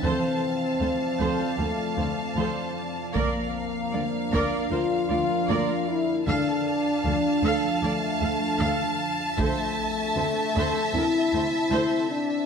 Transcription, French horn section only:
X:1
M:4/4
L:1/8
Q:1/4=77
K:Dm
V:1 name="French horn section"
C4 A,3 z | B,4 F3 E | D4 A,3 z | A,4 E3 D |]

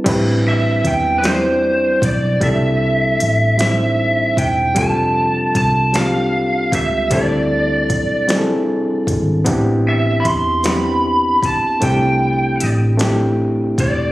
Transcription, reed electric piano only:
X:1
M:6/8
L:1/8
Q:3/8=51
K:Am
V:1 name="Reed electric piano"
[G,CDEB]2 z [G,CDEcd]2 z | [G,CDEA]2 z [G,CD^DEc]2 z | [G,CDFA]2 z [G,CDFG]2 z | [G,CDEA]2 z [G,CDE^GA]2 z |
[B,CDEG]2 z [B,CDEG]2 z | [A,CDEG]2 z [A,CDEG]2 z |]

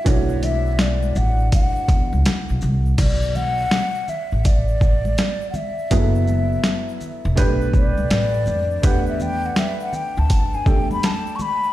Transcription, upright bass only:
X:1
M:4/4
L:1/16
Q:"Swing 16ths" 1/4=82
K:Bm
V:1 name="Upright bass" clef=bass
B,,,6 A,,,2 z2 E,, C,, z B,,, =C,,2 | B,,,4 z3 A,,,4- A,,, z4 | F,,,4 z3 E,,, B,,,3 =C,, A,,,2 ^E,,2 | E,,4 z3 D,, z2 E,,2 z4 |]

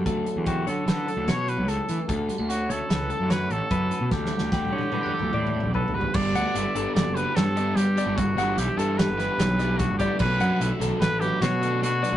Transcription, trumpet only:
X:1
M:5/4
L:1/8
Q:1/4=148
K:Edor
V:1 name="Trumpet"
z2 F A3 c B A2 | z2 F A3 B A3 | G8 A B | d4 d B A2 G2 |
F2 G A B4 F G | B3 z B G F2 F2 |]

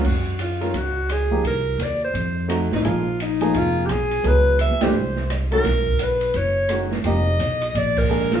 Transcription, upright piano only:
X:1
M:4/4
L:1/8
Q:"Swing" 1/4=172
K:F#
V:1 name="Upright piano"
z3 [D,G,CE] z3 [E,A,D=G] | z6 [=A,=C_E_G] z | [E,A,DG] z2 [E,A,DG]3 z2 | [F,B,=EG]3 [=E,=A,=D=G] z3 [_E,^G,C_G] |
z6 [D,G,CF] z | [=F,A,D=G] z4 z [^G,A,=D^G]2 |]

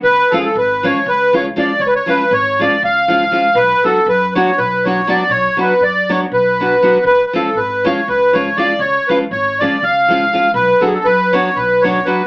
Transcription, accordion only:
X:1
M:7/8
L:1/16
Q:1/4=120
K:none
V:1 name="Accordion"
B2 A/2 ^G/2 A B2 ^c2 B2 c2 d2 | ^c/2 B/2 c B2 c2 d2 ^e6 | B2 A2 B2 ^c2 B2 c2 d2 | ^c2 B2 d2 c2 B6 |
B3/2 B/2 A2 B2 ^c2 B2 c2 d2 | ^c2 B2 c2 d2 ^e6 | B2 A/2 ^G/2 A B2 ^c2 B2 c2 B2 |]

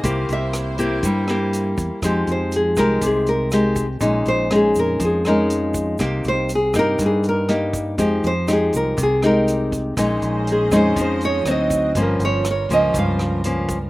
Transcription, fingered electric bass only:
X:1
M:4/4
L:1/16
Q:1/4=121
K:Fm
V:1 name="Fingered electric bass" clef=bass
C,,2 C,,6 G,,6 =E,, z | F,,2 F,,4 C,,2 C,,8 | B,,,2 B,,,4 F,,2 F,,8 | C,,2 C,,4 G,,2 G,,8 |
F,,2 F,,4 C,,2 C,,8 | B,,,2 B,,,4 F,,2 F,,4 =D,,4 | G,,,2 G,,,4 D,,2 D,,8 |]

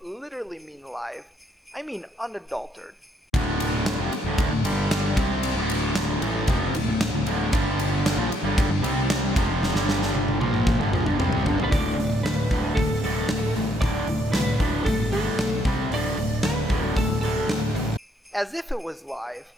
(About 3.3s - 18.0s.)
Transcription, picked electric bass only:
X:1
M:4/4
L:1/16
Q:1/4=114
K:G
V:1 name="Picked electric bass" clef=bass
D,,,4- D,,, =F,,, z D,,,2 D,,, G,,,4 C,,2- | C,, D,,,4- D,,, A,,,2 =F,,,2 D,,, D,,,2 D,,, D,,,2 | G,,,4- G,,, _B,,, z G,,,2 G,,, C,,4 =F,,,2- | =F,,, G,,,4- G,,, _B,,,3 G,,, B,,, G,,, C,,2 G,,, B,,, |
D,,,2 D,,,2 D,,,2 D,,,2 D,,,2 D,,,2 D,,,2 A,,,2 | D,,,2 D,,,2 C,,2 D,,,2 G,,,4 B,,,2 C,,2 | D,,,2 D,,,2 D,,,2 D,,,2 D,,,2 D,,,2 D,,,2 A,,,2 |]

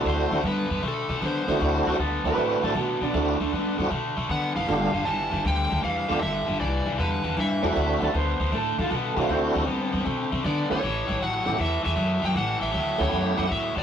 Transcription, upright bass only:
X:1
M:4/4
L:1/8
Q:"Swing" 1/4=156
K:Dmix
V:1 name="Upright bass" clef=bass
D,, D,, G,, G,, B,, B,, D, D, | D,, D,, D,, D,, A,, A,, B,, B,, | D,, D,, G,, G,, B,, B,, D, F,,, | G,,, G,,, G,,, G,,, D,, D,, E,, E,, |
G,,, G,,, C,, C,, E,, E,, G,, E,, | D,, D,, D,, D,, A,, A,, B,, B,, | D,, D,, G,, G,, B,, B,, D, D, | A,,, A,,, A,,, A,,, E,, E,, F,, F,, |
A,,, A,,, D,, D,, F,, F,, A,, A,, |]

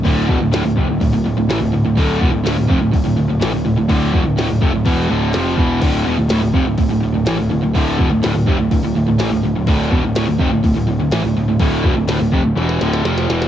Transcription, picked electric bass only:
X:1
M:4/4
L:1/16
Q:1/4=125
K:Dm
V:1 name="Picked electric bass" clef=bass
D,,,2 E,,, D,,, D,,, D,,, F,,, D,,, D,,, D,,, D,,, D,,, A,,, D,,, D,,, D,,, | D,,,2 E,,, D,,, D,,, D,,, F,,, D,,, D,,, D,,, D,,, D,,, A,,, D,,, D,,, D,,, | D,,,2 E,,, D,,, D,,, D,,, F,,, D,,, E,,,2 D,,,2 F,,,2 E,,,2 | D,,,2 E,,, D,,, D,,, D,,, F,,, D,,, D,,, D,,, D,,, D,,, A,,, D,,, D,,, D,,, |
D,,,2 E,,, D,,, D,,, D,,, F,,, D,,, D,,, D,,, D,,, D,,, A,,, D,,, D,,, D,,, | D,,,2 E,,, D,,, D,,, D,,, F,,, D,,, D,,, D,,, D,,, D,,, A,,, D,,, D,,, D,,, | D,,,2 E,,, D,,, D,,, D,,, F,,, D,,, E,,,2 D,,,2 F,,,2 E,,,2 |]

